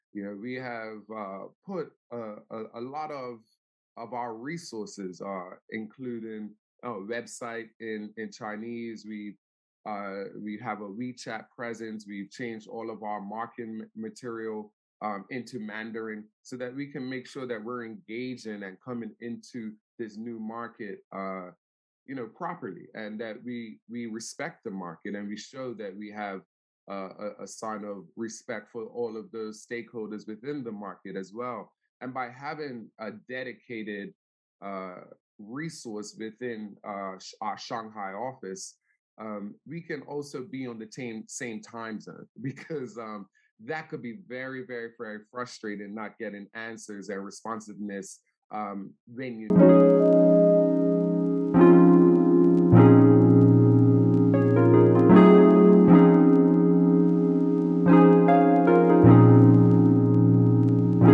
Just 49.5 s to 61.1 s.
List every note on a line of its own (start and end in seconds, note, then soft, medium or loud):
49.50 49.60 G#4 medium
49.55 50.60 F3 medium
49.55 50.61 G#3 medium
49.55 50.62 C#4 medium
49.60 50.63 D#4 medium
49.60 49.68 F#4 medium
49.60 49.95 C#5 medium
49.69 50.67 G#4 medium
50.00 50.57 D#5 medium
51.54 52.31 F3 medium
51.54 52.32 C4 medium
51.54 52.33 C#4 medium
51.59 52.34 D#4 medium
51.59 52.35 F4 medium
52.72 53.77 A#2 medium
52.72 53.77 F3 medium
52.72 53.78 C4 medium
52.76 53.79 C#4 medium
52.76 53.79 D#4 medium
52.76 53.80 G#4 medium
54.34 54.54 G#4 soft
54.34 54.54 C#5 medium
54.56 54.72 F4 medium
54.56 54.72 A#4 medium
54.74 54.94 D#4 medium
54.74 54.94 G#4 medium
54.95 55.12 C4 medium
54.95 55.32 F4 medium
55.09 55.75 F#3 medium
55.09 55.76 A3 medium
55.09 55.77 C4 medium
55.14 55.78 D#4 medium
55.14 55.79 G#4 loud
55.88 56.92 F3 medium
55.88 56.93 C4 medium
55.88 56.94 C#4 medium
55.93 56.95 D#4 medium
55.93 56.96 G#4 medium
57.86 58.63 F3 medium
57.86 58.65 C#4 medium
57.86 58.64 C5 medium
57.86 58.25 G#5 medium
57.91 58.29 D#4 medium
57.91 58.28 G#4 medium
58.28 58.65 G#4 medium
58.28 58.65 C#5 medium
58.28 59.02 F5 medium
58.67 58.88 F4 medium
58.67 58.88 A#4 medium
58.89 59.08 D#4 medium
58.89 59.09 G#4 medium
59.03 60.08 A#2 medium
59.03 60.09 F3 medium
59.03 60.09 C4 medium
59.07 60.10 C#4 medium
59.07 60.11 D#4 medium
59.07 60.12 G#4 medium
61.01 61.13 A#2 medium
61.01 61.13 F3 medium
61.01 61.13 C4 medium
61.05 61.13 C#4 medium
61.05 61.13 D#4 medium
61.05 61.13 G#4 medium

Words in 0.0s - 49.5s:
You know, we have uh, put a, a, a, lot of of our resources, uh, including a website in in Chinese. We uh, we have a WeChat presence. We've changed all of our marketing material um, into Mandarin so that we can make sure that we're engaging and coming into this new market uh, you know properly and that we we respect the market and we show that we have uh, a, a, sign of respect for all of those stakeholders within the market as well. And by having a dedicated uh, resource within uh, our shanghai office um, we can also be on the same same time zone because um, that could be very very very frustrating not getting answers and responsiveness um, when you